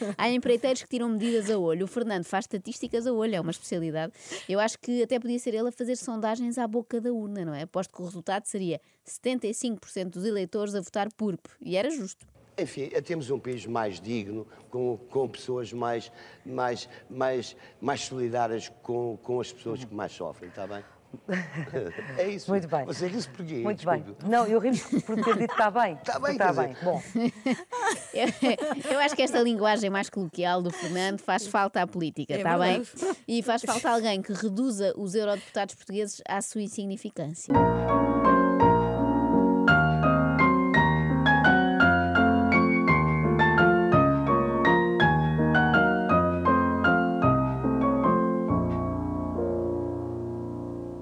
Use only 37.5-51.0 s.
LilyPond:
<<
  \new Staff \with { instrumentName = "Grand piano" } { \time 3/4 \key bes \minor \tempo 4 = 166 << { <bes' bes''>4 <des'' des'''>4 <c'' c'''>4 | <bes' bes''>2. | <f'' f'''>4 <ees'' ees'''>4 <c''' c''''>4 | <bes'' bes'''>4. <aes'' aes'''>8 <ges'' ges'''>4 |
<f'' f'''>4 <f'' f'''>4 <des''' des''''>4 | <c''' c''''>4. <a'' a'''>8 <f'' f'''>4 | <ees'' ees'''>4 <des'' des'''>4 <bes'' bes'''>4 | <aes'' aes'''>4. <ges'' ges'''>8 <f'' f'''>4 |
<ees'' ees'''>4 <c'' c'''>4 <f'' f'''>4 | <ees'' ees'''>4. <des'' des'''>8 <c'' c'''>4 | des'''2.~ | des'''2. | } \\ { r2. | r2. | r2. | r2. |
r2. | r2. | r2. | r2. |
r2. | r2. | r2 <f' bes' des''>4~ | <f' bes' des''>2. | } >> }
  \new Staff \with { instrumentName = "Grand piano" } { \time 3/4 \key bes \minor bes,,4 <bes des'>4 <ges bes des'>4 | bes,,4 <bes des'>4 <ges bes des'>4 | ees,4 c'4 <ges c'>4 | ees,4 c'4 <ges c'>4 |
f,4 <a c'>4 <f a c'>4 | ees,4 <a f'>4 <f a f'>4 | des,4 <bes f'>4 <f bes f'>4 | ees,4 <bes ees'>4 <ges bes ees'>4 |
f,4 <a c'>4 <f a c'>4 | c,4 <a c'>4 <f a c'>4 | <bes,, f,>2.~ | <bes,, f,>2. | }
>>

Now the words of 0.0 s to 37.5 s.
Há empreiteiros que tiram medidas a olho. O Fernando faz estatísticas a olho, é uma especialidade. Eu acho que até podia ser ele a fazer sondagens à boca da urna, não é? Aposto que o resultado seria 75% dos eleitores a votar PURP. E era justo. Enfim, é, temos um país mais digno, com, com pessoas mais, mais, mais, mais solidárias com, com as pessoas que mais sofrem, está bem? É isso. Muito bem. Você disse porquê? Muito Desculpe. bem. Não, eu rimo por ter dito está bem. Está bem, Está bem. dizer- Bom, Eu, eu acho que esta linguagem mais coloquial do Fernando faz falta à política, É está bem? verdade. E faz falta alguém que reduza os eurodeputados portugueses à sua insignificância.